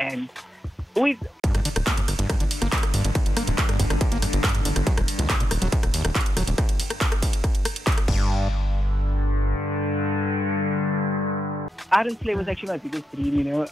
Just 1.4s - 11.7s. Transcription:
<<
  \new Staff \with { instrumentName = "Synth drone" } { \clef bass \time 4/4 \key c \dorian \tempo 4 = 140 <g, d>1~ | <g, d>1~ | <g, d>1 | r2. r8 <g, d>8~ |
<g, d>1~ | <g, d>1 | }
  \new Staff \with { instrumentName = "Acid bass" } { \clef bass \time 4/4 \key c \dorian g,16 g,16 d16 r16 bes16 fis,16 r16 g,16 r16 d16 r16 bes16 fis,16 r16 g,16 g,16 | d16 r16 bes16 fis,16 r16 g,16 g,16 d16 r16 bes16 fis,16 r16 g,16 g,16 d16 r16 | ges16 cis,16 r16 ees,16 ees,16 bes,16 r16 ges16 cis,16 r16 ees,16 ees,16 bes,16 r16 ges16 cis,16 | r2. r8 g,8~ |
g,8 r2. r8 | r1 | }
  \new Staff \with { instrumentName = "Analog synth bass" } { \clef bass \time 4/4 \key c \dorian r16 g,,16 r16 d,,16 r8 g,,16 g,,16 r16 g,,16 r16 g,,16 r8 g,,16 g,,16 | r16 g,,16 r16 d,,16 r8 g,,16 g,,16 r16 g,,16 r16 g,,16 r8 g,,16 g,,16 | r16 ees,,16 r16 cis,16 r8 ees,,16 ees,,16 r16 ees,,16 r16 ees,,16 r8 ees,,16 ees,,16 | r2. r8 g,,8~ |
g,,2. r4 | r1 | }
  \new DrumStaff \with { instrumentName = "Drums" } \drummode { \time 4/4 <hh bd cymr>16 <hh cymr ss>16 <hho cymr>16 <hh cymr ss>16 <hc hh bd cymr>16 <hh cymr>16 <hho cymr ss>16 <hh cymr>16 <hh bd cymr ss>16 <hh cymr>16 <hho cymr>16 <hh cymr ss>16 <hc hh bd cymr>32 hh32 <hh cymr ss>16 <hho cymr>16 <hh cymr>16 | <hh bd cymr ss>16 <hh cymr>16 <hho cymr ss>16 <hh cymr>16 <hc hh bd cymr>16 <hh cymr ss>16 <hho bd cymr>16 <hh cymr ss>16 <hh bd cymr>16 <hh cymr>16 <hho cymr ss>16 <hh cymr>16 <hc hh bd cymr ss>32 hh32 <hh cymr>16 <hho cymr>16 <hh cymr ss>16 | <hh bd cymr>16 <hh cymr ss>16 <hho cymr>16 <hh cymr>16 <hc hh bd cymr ss>16 <hh cymr>16 <hho cymr ss>16 <hh cymr>16 <hh bd cymr>16 <hh cymr ss>16 <hho cymr>16 <hh cymr ss>16 <hc hh bd cymr>32 hh32 <hh cymr>16 <hho cymr ss>16 <hh cymr>16 | <hh bd cymr ss>16 <hh cymr>16 <hho cymr>16 <hh cymr ss>16 <hc hh bd cymr>16 <hh cymr ss>16 <hho bd cymr>16 <hh cymr>16 <hh bd cymr ss>16 <hh cymr>16 <hho cymr ss>16 <hh cymr>16 <hc hh bd cymr>32 hh32 <hh cymr ss>16 <cymc bd>8 |
r4 r4 r4 r4 | r4 r4 r4 r4 | }
>>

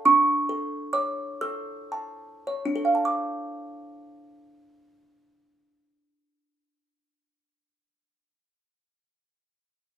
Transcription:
\new Staff \with { instrumentName = "Music box" } { \time 6/8 \key d \minor \tempo 4. = 35 << { cis'''4 d'''8 e'''4. | <d' a' f'' a'' d'''>2.~ | <d' a' f'' a'' d'''>2. | } \\ { d'8 a'8 cis''8 a'8 a''8 cis''8 | r2. | r2. | } >> }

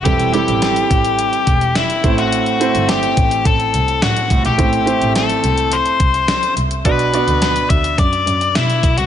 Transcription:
<<
  \new Staff \with { instrumentName = "Lead electric guitar" } { \time 4/4 \key a \dorian \tempo 4 = 106 g'8 g'2~ g'8 e'8. fis'16~ | fis'4 g'4 a'4 fis'8. g'16~ | g'4 a'4 c''4. r8 | b'4. e''8 d''4 e'8. fis'16 | }
  \new Staff \with { instrumentName = "Grand piano" } { \time 4/4 \key a \dorian <g c' e' a'>8 <g c' e' a'>4. r4. <a c' e' c''>8~ | <a c' e' c''>8 <a c' e' c''>4. r2 | <a c' e' c''>8 <a c' e' c''>4. r2 | <b d' fis' d''>8 <b d' fis' d''>4. r2 | }
  \new Staff \with { instrumentName = "Grand piano" } { \clef bass \time 4/4 \key a \dorian e4. r2 a,8~ | a,4 r2 r8 a,8~ | a,4 r2. | b,4. r2 r8 | }
  \new Staff \with { instrumentName = "Double bass" } { \clef bass \time 4/4 \key a \dorian e,,16 r8 a,,8 r16 a,,8. r16 e,,8 r8 a,,8~ | a,,16 r8 g,,8 r16 a,,8 a,,8 c,8 a,16 r16 c,16 ais,,16 | a,,16 r8 a,,8 r16 c,8. r16 c,8 r8 c,8 | b,,16 r8 d,8 r16 d,8 fis,8 fis,8 b,16 r16 b,,16 c,16 | }
  \new DrumStaff \with { instrumentName = "Drums" } \drummode { \time 4/4 <hh bd>16 hh16 hh16 hh16 <hh sn>16 hh16 <hh bd>16 hh16 hh16 hh16 <hh bd>16 hh16 <hh sn>16 hh16 <hh bd>16 hh16 | hh16 hh16 hh16 hh16 <hh sn>16 hh16 <hh bd>16 hh16 <hh bd>16 hh16 hh16 hh16 <hh sn>16 hh16 <hh bd>16 hh16 | <hh bd>16 hh16 hh16 hh16 <hh sn>16 hh16 hh16 hh16 hh16 hh16 <hh bd>16 hh16 <hh sn>16 hh16 hh16 hh16 | <hh bd>16 hh16 hh16 hh16 <hh sn>16 hh16 <hh bd>16 hh16 <hh bd>16 hh16 hh16 hh16 <hh sn>16 hh16 <hh bd>16 hh16 | }
>>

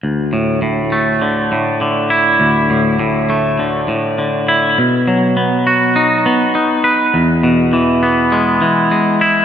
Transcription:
\new Staff \with { instrumentName = "Clean electric guitar" } { \clef bass \time 4/4 \key d \lydian \tempo 4 = 101 d,8 a,8 a,8 a8 d8 a,8 d8 e'8 | d,8 a,8 a,8 a8 d8 a,8 d8 e'8 | b,8 fis8 b8 fis'8 dis'8 b8 dis'8 b'8 | e,8 b,8 e8 b8 gis8 e8 gis8 e'8 | }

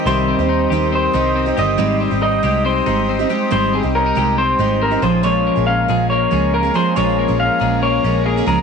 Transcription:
<<
  \new Staff \with { instrumentName = "Analog synth pad" } { \time 4/4 \key aes \major \tempo 4 = 139 << { <c'' ees'''>1~ | <c'' ees'''>1~ | <c'' ees'''>2.~ <c'' ees'''>8 <bes' bes''>8~ | <bes' bes''>1~ |
<bes' bes''>1 | } \\ { <ees'' g''>1 | ees''1~ | ees''2.~ ees''8 <f'' aes''>8~ | <f'' aes''>1~ |
<f'' aes''>1 | } >> }
  \new Staff \with { instrumentName = "Clean electric guitar" } { \time 4/4 \key aes \major c''2 c''4. ees''8~ | ees''8 r8 ees''4 c''2 | c''8 aes'8 bes'4 c''4 bes'8 c''8 | des''4 f''4 des''4 bes'8 c''8 |
des''4 f''4 des''4 aes'8 bes'8 | }
  \new Staff \with { instrumentName = "Steel-string acoustic guitar" } { \time 4/4 \key aes \major <c ees c' ees' g'>8. <c' ees' g'>8. <ees c' ees' g'>4 <ees c' ees' g'>8. <c' ees' g'>16 <ees c' ees' g'>8 | <aes c' ees' g'>8. <c' ees' g'>8. <aes c' ees' g'>4 <aes c' ees' g'>8. <c' ees' g'>16 <aes c' ees' g'>8 | <aes c' ees' g'>8. <c' ees' g'>8. <aes c' ees' g'>4 <aes c' ees' g'>8. <c' ees' g'>16 <f aes des' aes'>8 | <bes, f aes des' aes'>8. <aes des' aes'>8. <f aes des' aes'>4 <f aes des' aes'>8. <aes des' aes'>16 <f aes des' aes'>8 |
<bes, f aes des' aes'>8. <aes des' aes'>8. <f aes des' aes'>4 <f aes des' aes'>8. <aes des' aes'>16 <f aes des' aes'>8 | }
  \new Staff \with { instrumentName = "Clean electric guitar" } { \time 4/4 \key aes \major <g c' ees' g'>8 c'8 ees'8 g'8 c'8 ees'8 c'8 g'8 | g8 c'8 ees'8 g'8 c'8 ees'8 c'8 g'8 | g8 c'8 des'16 ees'16 g'8 c'8 ees'8 c'8 f8 | f8 bes8 des'8 aes'8 bes8 des'8 bes8 aes'8 |
f8 bes8 des'8 aes'8 bes8 des'8 bes8 aes'8 | }
  \new Staff \with { instrumentName = "Picked electric bass" } { \clef bass \time 4/4 \key aes \major c,8. ees,8. ees,4 c,4 g,,8 | aes,,8. aes,,8. c,4 aes,,4 r8 | aes,,8. c,8. c,4 aes,,4 bes,,8~ | bes,,8. bes,,8. bes,,4 des,4 r8 |
bes,,8. bes,,8 r16 bes,,4 bes,,4 des,8 | }
>>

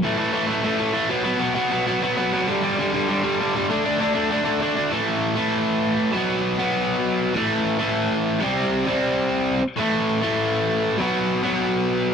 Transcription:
\new Staff \with { instrumentName = "Overdriven electric guitar" } { \clef bass \time 4/4 \key a \lydian \tempo 4 = 198 <a, e a>8 <a, e a>8 <a, e a>8 <a, e a>8 <a, e a>8 <a, e a>8 <a, e a>8 <b, fis b>8 | <b, fis b>8 <b, fis b>8 <b, fis b>8 <b, fis b>8 <b, fis b>8 <b, fis b>8 <b, fis b>8 <b, fis b>8 | <g, d g>8 <g, d g>8 <g, d g>8 <g, d g>8 <g, d g>8 <g, d g>8 <g, d g>8 <g, d g>8 | <d a d'>8 <d a d'>8 <d a d'>8 <d a d'>8 <d a d'>8 <d a d'>8 <d a d'>8 <d a d'>8 |
<a, e a>4. <a, e a>2~ <a, e a>8 | <b, fis b>4. <b, fis b>2~ <b, fis b>8 | <a, e a>4. <a, e a>2 <c g c'>8~ | <c g c'>4 <c g c'>2~ <c g c'>8 r8 |
<a, e a>4. <a, e a>2~ <a, e a>8 | <b, fis b>4. <b, fis b>2~ <b, fis b>8 | }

